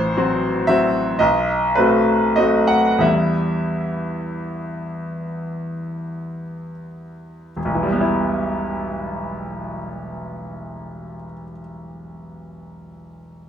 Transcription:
0, 0, Header, 1, 2, 480
1, 0, Start_track
1, 0, Key_signature, 1, "minor"
1, 0, Tempo, 1067616
1, 798, Tempo, 1255230
1, 1278, Time_signature, 6, 3, 24, 8
1, 1278, Tempo, 1379310
1, 1758, Tempo, 1459854
1, 2238, Tempo, 1675978
1, 3678, Tempo, 1704545
1, 4407, End_track
2, 0, Start_track
2, 0, Title_t, "Grand piano"
2, 0, Program_c, 0, 0
2, 0, Control_c, 0, 64, 127
2, 0, Note_on_c, 0, 33, 62
2, 0, Note_on_c, 0, 72, 83
2, 68, Note_off_c, 0, 33, 0
2, 75, Note_on_c, 0, 54, 42
2, 78, Note_on_c, 0, 60, 44
2, 79, Note_on_c, 0, 66, 48
2, 289, Note_off_c, 0, 54, 0
2, 290, Note_off_c, 0, 60, 0
2, 291, Note_off_c, 0, 66, 0
2, 302, Note_on_c, 0, 76, 75
2, 304, Note_off_c, 0, 72, 0
2, 308, Note_on_c, 0, 54, 40
2, 311, Note_on_c, 0, 60, 42
2, 312, Note_on_c, 0, 66, 50
2, 528, Note_off_c, 0, 54, 0
2, 529, Note_off_c, 0, 60, 0
2, 530, Note_off_c, 0, 66, 0
2, 534, Note_on_c, 0, 75, 62
2, 541, Note_on_c, 0, 35, 58
2, 543, Note_off_c, 0, 76, 0
2, 555, Control_c, 0, 64, 0
2, 647, Control_c, 0, 64, 127
2, 787, Note_off_c, 0, 35, 0
2, 789, Note_on_c, 0, 71, 64
2, 792, Note_off_c, 0, 75, 0
2, 798, Note_on_c, 0, 57, 39
2, 798, Note_on_c, 0, 60, 37
2, 802, Note_on_c, 0, 66, 40
2, 1014, Note_off_c, 0, 57, 0
2, 1014, Note_off_c, 0, 60, 0
2, 1015, Note_off_c, 0, 66, 0
2, 1021, Note_on_c, 0, 75, 61
2, 1025, Note_off_c, 0, 71, 0
2, 1027, Note_on_c, 0, 57, 37
2, 1029, Note_on_c, 0, 60, 36
2, 1031, Note_on_c, 0, 66, 42
2, 1142, Note_on_c, 0, 78, 59
2, 1147, Note_off_c, 0, 75, 0
2, 1260, Note_on_c, 0, 40, 47
2, 1261, Note_off_c, 0, 57, 0
2, 1263, Note_off_c, 0, 60, 0
2, 1263, Note_off_c, 0, 66, 0
2, 1263, Note_on_c, 0, 55, 33
2, 1269, Note_on_c, 0, 59, 34
2, 1270, Note_on_c, 0, 76, 56
2, 1273, Note_off_c, 0, 78, 0
2, 1273, Note_on_c, 0, 64, 35
2, 1286, Control_c, 0, 64, 0
2, 1374, Control_c, 0, 64, 127
2, 2474, Note_off_c, 0, 76, 0
2, 2705, Note_off_c, 0, 40, 0
2, 2706, Note_off_c, 0, 55, 0
2, 2708, Note_off_c, 0, 59, 0
2, 2710, Note_off_c, 0, 64, 0
2, 2724, Note_on_c, 0, 28, 46
2, 2730, Control_c, 0, 64, 0
2, 2749, Note_on_c, 0, 35, 42
2, 2774, Note_on_c, 0, 52, 40
2, 2800, Note_on_c, 0, 55, 40
2, 2808, Control_c, 0, 64, 127
2, 2826, Note_on_c, 0, 59, 40
2, 2851, Note_on_c, 0, 64, 41
2, 3750, Note_off_c, 0, 28, 0
2, 3775, Note_off_c, 0, 35, 0
2, 3799, Note_off_c, 0, 52, 0
2, 3825, Note_off_c, 0, 55, 0
2, 3851, Note_off_c, 0, 59, 0
2, 3876, Note_off_c, 0, 64, 0
2, 4407, End_track
0, 0, End_of_file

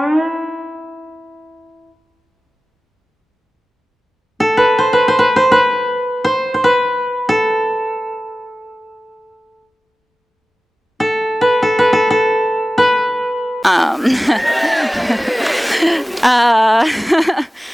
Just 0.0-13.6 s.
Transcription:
0, 0, Header, 1, 2, 480
1, 0, Start_track
1, 0, Tempo, 500000
1, 13087, End_track
2, 0, Start_track
2, 0, Title_t, "Koto"
2, 0, Program_c, 0, 107
2, 0, Note_on_c, 0, 60, 63
2, 221, Note_off_c, 0, 60, 0
2, 221, Note_on_c, 0, 64, 63
2, 1808, Note_off_c, 0, 64, 0
2, 4226, Note_on_c, 0, 69, 78
2, 4390, Note_on_c, 0, 71, 77
2, 4594, Note_on_c, 0, 72, 79
2, 4652, Note_off_c, 0, 71, 0
2, 4734, Note_on_c, 0, 71, 73
2, 4792, Note_off_c, 0, 72, 0
2, 4879, Note_on_c, 0, 72, 78
2, 4936, Note_off_c, 0, 71, 0
2, 4980, Note_on_c, 0, 71, 77
2, 5038, Note_off_c, 0, 72, 0
2, 5148, Note_on_c, 0, 72, 82
2, 5206, Note_off_c, 0, 71, 0
2, 5294, Note_on_c, 0, 71, 87
2, 5352, Note_off_c, 0, 72, 0
2, 5994, Note_on_c, 0, 72, 86
2, 6052, Note_off_c, 0, 71, 0
2, 6053, Note_off_c, 0, 69, 0
2, 6276, Note_off_c, 0, 72, 0
2, 6280, Note_on_c, 0, 72, 54
2, 6374, Note_on_c, 0, 71, 83
2, 6432, Note_off_c, 0, 72, 0
2, 6997, Note_on_c, 0, 69, 73
2, 8079, Note_off_c, 0, 71, 0
2, 9244, Note_off_c, 0, 69, 0
2, 10561, Note_on_c, 0, 69, 75
2, 10957, Note_on_c, 0, 71, 77
2, 11157, Note_off_c, 0, 69, 0
2, 11160, Note_on_c, 0, 69, 72
2, 11311, Note_off_c, 0, 71, 0
2, 11315, Note_on_c, 0, 71, 81
2, 11447, Note_off_c, 0, 69, 0
2, 11451, Note_on_c, 0, 69, 78
2, 11615, Note_off_c, 0, 69, 0
2, 11619, Note_on_c, 0, 69, 76
2, 12262, Note_off_c, 0, 71, 0
2, 12266, Note_on_c, 0, 71, 81
2, 13087, Note_off_c, 0, 69, 0
2, 13087, Note_off_c, 0, 71, 0
2, 13087, End_track
0, 0, End_of_file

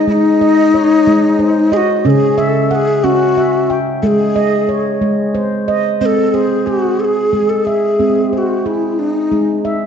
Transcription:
0, 0, Header, 1, 3, 480
1, 0, Start_track
1, 0, Tempo, 660066
1, 57, Time_signature, 6, 3, 24, 8
1, 7174, End_track
2, 0, Start_track
2, 0, Title_t, "Handpan"
2, 0, Program_c, 0, 114
2, 0, Note_on_c, 0, 68, 64
2, 0, Note_on_c, 0, 75, 65
2, 54, Note_on_c, 0, 56, 75
2, 291, Note_off_c, 0, 75, 0
2, 296, Note_off_c, 0, 68, 0
2, 300, Note_on_c, 0, 75, 65
2, 540, Note_on_c, 0, 73, 61
2, 769, Note_off_c, 0, 56, 0
2, 777, Note_on_c, 0, 56, 82
2, 1011, Note_on_c, 0, 72, 63
2, 1016, Note_off_c, 0, 75, 0
2, 1249, Note_on_c, 0, 75, 63
2, 1255, Note_off_c, 0, 56, 0
2, 1256, Note_off_c, 0, 73, 0
2, 1490, Note_on_c, 0, 61, 87
2, 1495, Note_on_c, 0, 49, 78
2, 1728, Note_on_c, 0, 76, 69
2, 1730, Note_off_c, 0, 75, 0
2, 1731, Note_off_c, 0, 72, 0
2, 1969, Note_on_c, 0, 78, 65
2, 1970, Note_off_c, 0, 61, 0
2, 2213, Note_on_c, 0, 61, 79
2, 2444, Note_off_c, 0, 76, 0
2, 2453, Note_on_c, 0, 76, 67
2, 2689, Note_off_c, 0, 78, 0
2, 2690, Note_on_c, 0, 79, 63
2, 2691, Note_off_c, 0, 61, 0
2, 2902, Note_off_c, 0, 49, 0
2, 2931, Note_on_c, 0, 56, 86
2, 3169, Note_on_c, 0, 75, 68
2, 3170, Note_off_c, 0, 79, 0
2, 3171, Note_off_c, 0, 76, 0
2, 3408, Note_on_c, 0, 73, 59
2, 3410, Note_off_c, 0, 56, 0
2, 3647, Note_on_c, 0, 56, 79
2, 3887, Note_on_c, 0, 72, 64
2, 3889, Note_off_c, 0, 75, 0
2, 4128, Note_off_c, 0, 56, 0
2, 4129, Note_off_c, 0, 73, 0
2, 4131, Note_on_c, 0, 75, 63
2, 4370, Note_on_c, 0, 56, 64
2, 4372, Note_on_c, 0, 60, 67
2, 4600, Note_off_c, 0, 72, 0
2, 4609, Note_on_c, 0, 72, 54
2, 4610, Note_off_c, 0, 75, 0
2, 4851, Note_off_c, 0, 60, 0
2, 4851, Note_on_c, 0, 68, 64
2, 5322, Note_off_c, 0, 56, 0
2, 5322, Note_off_c, 0, 68, 0
2, 5330, Note_off_c, 0, 72, 0
2, 5330, Note_on_c, 0, 68, 52
2, 5331, Note_on_c, 0, 56, 64
2, 5576, Note_on_c, 0, 76, 53
2, 5807, Note_off_c, 0, 56, 0
2, 5815, Note_on_c, 0, 56, 61
2, 5815, Note_on_c, 0, 60, 67
2, 6052, Note_off_c, 0, 68, 0
2, 6055, Note_on_c, 0, 72, 52
2, 6294, Note_off_c, 0, 60, 0
2, 6295, Note_off_c, 0, 76, 0
2, 6296, Note_on_c, 0, 68, 61
2, 6768, Note_off_c, 0, 56, 0
2, 6770, Note_off_c, 0, 68, 0
2, 6776, Note_off_c, 0, 72, 0
2, 6777, Note_on_c, 0, 56, 64
2, 6778, Note_on_c, 0, 68, 52
2, 7016, Note_on_c, 0, 76, 55
2, 7174, Note_off_c, 0, 56, 0
2, 7174, Note_off_c, 0, 68, 0
2, 7174, Note_off_c, 0, 76, 0
2, 7174, End_track
3, 0, Start_track
3, 0, Title_t, "Native American-style wooden flute"
3, 0, Program_c, 1, 77
3, 63, Note_on_c, 1, 64, 113
3, 89, Note_on_c, 1, 63, 123
3, 96, Note_off_c, 1, 64, 0
3, 1260, Note_on_c, 1, 68, 81
3, 1271, Note_off_c, 1, 63, 0
3, 1285, Note_on_c, 1, 66, 88
3, 1293, Note_off_c, 1, 68, 0
3, 1497, Note_on_c, 1, 69, 88
3, 1508, Note_off_c, 1, 66, 0
3, 1528, Note_on_c, 1, 68, 95
3, 1535, Note_off_c, 1, 69, 0
3, 1735, Note_on_c, 1, 69, 81
3, 1746, Note_off_c, 1, 68, 0
3, 1971, Note_off_c, 1, 69, 0
3, 1971, Note_on_c, 1, 69, 88
3, 1998, Note_on_c, 1, 68, 96
3, 2006, Note_off_c, 1, 69, 0
3, 2210, Note_on_c, 1, 66, 98
3, 2221, Note_off_c, 1, 68, 0
3, 2735, Note_off_c, 1, 66, 0
3, 2928, Note_on_c, 1, 69, 78
3, 2958, Note_on_c, 1, 68, 85
3, 2965, Note_off_c, 1, 69, 0
3, 3619, Note_off_c, 1, 68, 0
3, 4373, Note_on_c, 1, 72, 82
3, 4404, Note_on_c, 1, 69, 89
3, 4411, Note_off_c, 1, 72, 0
3, 4610, Note_on_c, 1, 68, 77
3, 4621, Note_off_c, 1, 69, 0
3, 4846, Note_on_c, 1, 66, 79
3, 4857, Note_off_c, 1, 68, 0
3, 5090, Note_on_c, 1, 69, 75
3, 5101, Note_off_c, 1, 66, 0
3, 5124, Note_on_c, 1, 68, 81
3, 5131, Note_off_c, 1, 69, 0
3, 5450, Note_on_c, 1, 69, 74
3, 5461, Note_off_c, 1, 68, 0
3, 5565, Note_on_c, 1, 68, 79
3, 5576, Note_off_c, 1, 69, 0
3, 6059, Note_off_c, 1, 68, 0
3, 6059, Note_on_c, 1, 68, 65
3, 6092, Note_on_c, 1, 66, 71
3, 6099, Note_off_c, 1, 68, 0
3, 6300, Note_on_c, 1, 64, 70
3, 6311, Note_off_c, 1, 66, 0
3, 6538, Note_on_c, 1, 63, 64
3, 6549, Note_off_c, 1, 64, 0
3, 7077, Note_off_c, 1, 63, 0
3, 7174, End_track
0, 0, End_of_file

